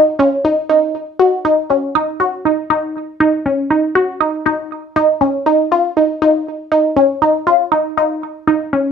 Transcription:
Already playing: D#4
0.19 C#4
0.45 D#4
0.69 D#4
1.19 F#4
1.45 D#4
1.70 C#4
1.95 D#4
2.20 F#4
2.45 D#4
2.70 D#4
3.20 D#4
3.46 C#4
3.70 D#4
3.95 F#4
4.21 D#4
4.46 D#4
4.96 D#4
5.21 C#4
5.46 D#4
5.72 F4
5.97 D#4
6.22 D#4
6.72 D#4
6.96 C#4
7.22 D#4
7.47 F4
7.72 D#4
7.98 D#4
8.47 D#4
8.73 C#4

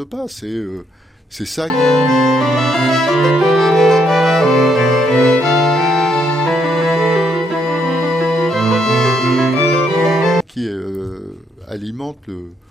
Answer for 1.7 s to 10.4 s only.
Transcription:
Already playing: C4 A5
1.74 D3 B4
2.08 C3 C5
2.40 B2 D4 D5 B5
2.57 E5
2.74 C3 E4 F5
2.91 E5
3.07 D3 F4 D5
3.23 C5
3.40 E3 G4 B4 G5
3.58 A4
3.74 A4 B4
3.90 C5
4.07 B4 D5
4.25 E5
4.41 C3 A4 C5 D5
4.75 B2 C5 D5
5.08 C3 B4 E5
5.43 D3 F4 A4 F5
5.78 E3 G5
6.12 D3 A5
6.46 E3 E4 B4 B5
6.64 D4
6.81 E4
6.98 A4
7.16 G4
7.33 F4
7.50 E3 E4 B4 B5
7.68 D4
7.84 C4
8.02 D4
8.20 E4
8.37 F4
8.53 A2 C5 E5 C6
8.71 B4
8.88 B2 A4
9.05 G4
9.22 C3 F4
9.38 E4
9.55 D3 F4 D5 D6
9.73 C5
9.89 E3 G4 B4 B5
10.05 D5
10.22 F3 A4 C5 A5

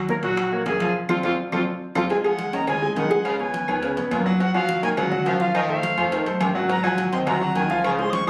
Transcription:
Already playing: D#2
0.09 A#3 A#4 C#5, high bongo, high conga
0.23 A#1 F#3 F#4 F#5, high bongo, high conga, high timbale
0.37 high bongo, high conga, high timbale, claves
0.52 A#3 A#4 C#5, high conga
0.66 F1 G#4, high bongo, low bongo, high conga, high timbale, low timbale
0.80 F3 F4 F5, high bongo, high conga, high timbale
1.09 F2 C4 F4 A4, low bongo, high conga, high timbale, claves
1.23 F2 C4 F4 A4, low bongo, high conga, high timbale, claves
1.52 F2 C4 F4 A4, low bongo, high conga, high timbale, claves
1.95 F2 C4 F4 A4, low bongo, high conga, high timbale, claves
2.10 G#3 G#4 G#5, cowbell, high conga, low agogo
2.24 F3 G#3 G#4 F#5 G#5, high conga, low agogo, claves
2.39 cowbell, high conga, low timbale
2.53 D#2 D#3 C#4 C#5 D#5 A#5, cowbell, low agogo
2.67 C#3 G#3 G#4 G#5, cowbell, high conga, low conga, low agogo, claves
2.82 G#3 G#4 G#5, high conga
2.96 C#2 D#3 F#5, cowbell, high conga, low timbale, low agogo
3.10 G#3 G#4 G#5, high conga
3.25 C#3 F5, cowbell, low agogo, claves
3.39 B3 B4 C#5 G#5, high conga, low agogo
3.54 cowbell, high conga, low timbale
3.68 C#2 D#3 B3 B4 C#5, high conga, low agogo, claves
3.82 C#3, cowbell, high conga, low agogo
3.97 F2 B3 B4 C#5, cowbell, high conga
4.11 F#2 A#2, cowbell, high conga, low timbale, low agogo, claves
4.26 F#3 F#4 F#5
4.40 F#3 F#4 F#5, cowbell, high conga, low agogo
4.54 F3 F#3 F#4 F5 F#5, high conga, low agogo, claves
4.69 cowbell, high conga, low timbale
4.82 C#2 D#3 A#3 A#4 C#5 G#5, cowbell, low agogo
4.97 C#3 F#3 F#4 F#5, cowbell, high conga, low conga, low agogo, claves
5.12 F#3 F#4 F#5, high conga, low conga
5.25 F2 F3 F5, cowbell, high conga, low timbale, low agogo
5.40 F3 F4 F5, high conga
5.54 D#3 D#5, cowbell, high conga, low agogo, claves
5.69 A3 A4 C5 F5, high conga, low agogo
5.83 cowbell, high conga, low timbale
5.97 F2 F3 A3 A4 C5, high conga, low agogo, claves
6.12 D#3, cowbell, high conga, low agogo
6.26 F#2 A3 A4 C5, cowbell, high conga
6.40 G#2 C3, cowbell, high conga, low timbale, low agogo, claves
6.55 F#3 F#4 F#5
6.69 F#3 F#4 F#5 A#5, cowbell, high conga, low agogo
6.83 F3 F#3 F#4 F#5 G#5, high conga, low agogo, claves
6.98 cowbell, high conga, low timbale
7.12 D#2 D#3 C4 C5 D#5 C6, cowbell, low agogo
7.27 C3 F#3 F#4 F#5 A#5, cowbell, high conga, low conga, low agogo, claves
7.41 F#3 F#4 F#5, high conga
7.55 C#2 D#3 G#5, cowbell, high conga, low timbale, low agogo
7.70 F3 F4 F5, high conga
7.84 C#3 C#6, cowbell, high conga, low agogo, claves
7.99 G#3 G#4 C5 C6, high conga, low agogo
8.10 C#6 D#6, cowbell, high conga, low timbale

